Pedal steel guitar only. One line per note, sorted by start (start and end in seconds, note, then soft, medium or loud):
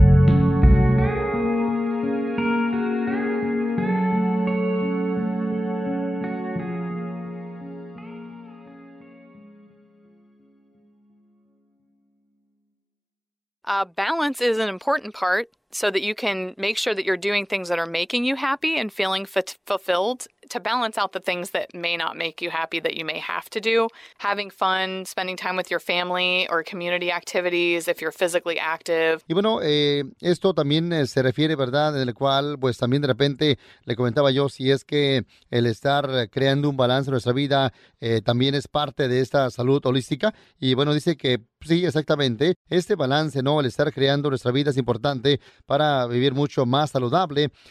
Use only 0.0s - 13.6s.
0.63 0.98 F#4 medium
0.98 2.42 G#4 medium
2.38 2.74 A#4 medium
2.73 3.07 F#4 medium
3.07 3.78 G#4 medium
3.78 4.49 A4 medium
4.47 5.13 C#5 medium
6.24 6.58 F#4 medium
6.59 8.01 G#4 medium
7.98 8.51 A#4 medium
8.51 8.67 G#4 medium
8.67 9.02 G#4 medium
9.01 11.41 C#5 medium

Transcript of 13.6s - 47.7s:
Uh, balance is an important part so that you can make sure that you're doing things that are making you happy and feeling f- fulfilled to balance out the things that may not make you happy that you may have to do. Having fun, spending time with your family or community activities if you're physically active. Y bueno, eh, esto también eh, se refiere, ¿verdad? En el cual, pues también de repente le comentaba yo si es que el estar creando un balance en nuestra vida eh, también es parte de esta salud holística. Y bueno, dice que sí, exactamente. Este balance, ¿no? El estar creando nuestra vida es importante para vivir mucho más saludable.